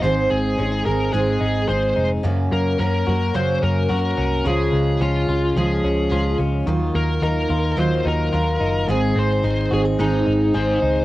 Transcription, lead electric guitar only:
X:1
M:4/4
L:1/16
Q:1/4=108
K:Abmix
V:1 name="Lead electric guitar"
c2 A4 B2 A4 c3 z | z2 B2 B4 c2 B6 | A4 F4 A6 z2 | z2 B2 B4 c2 B6 |
A2 c4 A2 E4 c4 |]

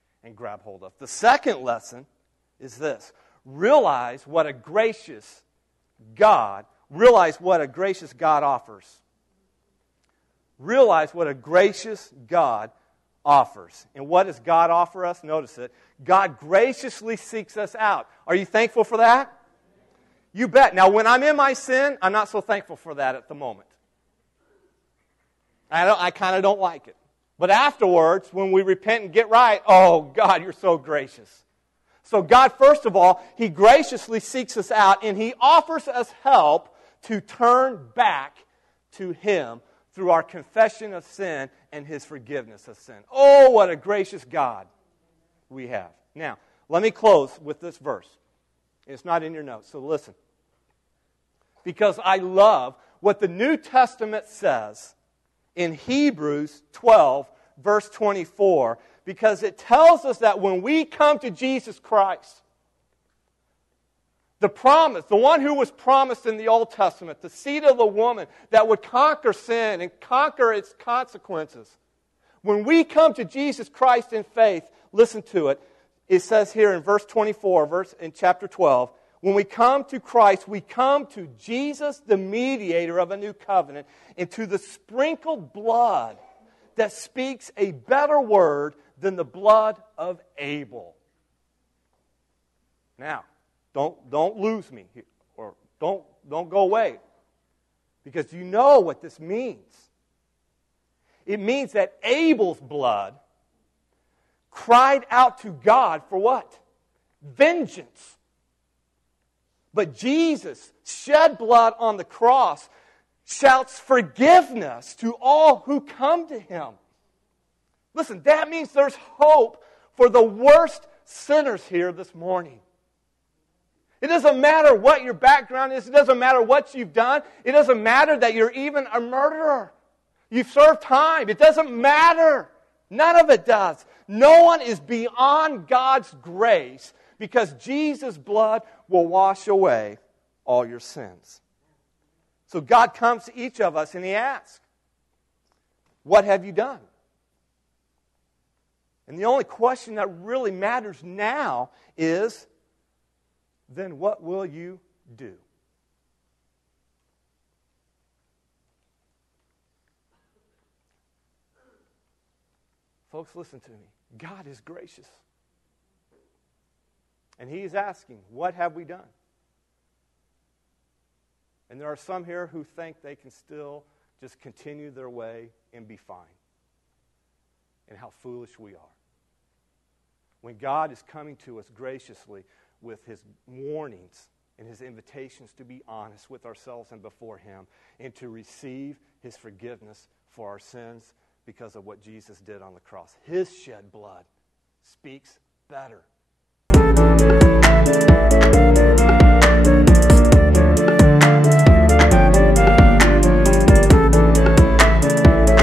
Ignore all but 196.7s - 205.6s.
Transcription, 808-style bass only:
X:1
M:4/4
L:1/8
Q:1/4=134
K:Aphr
V:1 name="808-style bass" clef=bass
A,,,3 A,,,2 z A,,,2 | B,,,3 B,,,3 B,,, B,,, | D,,2 z D,3 D,,2 | G,,,3 G,,,4 G,,, |
A,,,3 A,,,2 z A,,,2 |]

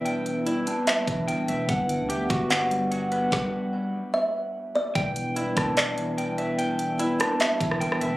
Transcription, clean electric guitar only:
X:1
M:4/4
L:1/8
Q:1/4=147
K:Em
V:1 name="Clean electric guitar"
[E,Deg]2 E D2 E, g e | f2 G F2 G, f B- | B4- B z3 | g2 E D2 E, g e |
g2 E D2 E, g e |]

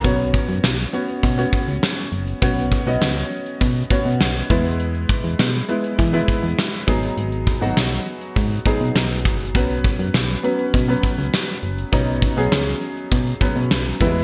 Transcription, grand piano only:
X:1
M:4/4
L:1/16
Q:1/4=101
K:G#m
V:1 name="Grand piano"
[B,CFc]4- [B,CFc] z [B,CFc]2 z [B,CFc]6 z | [B,CFc]2 z [B,CFd]6 z [B,CFc]4 [G,B,EB]2- | [G,B,EB]4 z2 [G,B,EB]2 z [G,B,EB]4- [G,B,EB] [F,B,DG]2- | [F,B,DG]2 z [F,B,DF]6 z [F,B,DG]4- [F,B,DG] z |
[F,B,CB]4- [F,B,CB] z [F,B,CB]2 z [F,B,CB]6 z | [F,B,CD]2 z [F,B,CG]6 z [F,B,CB]4 [=G,^G,B,EB]2 |]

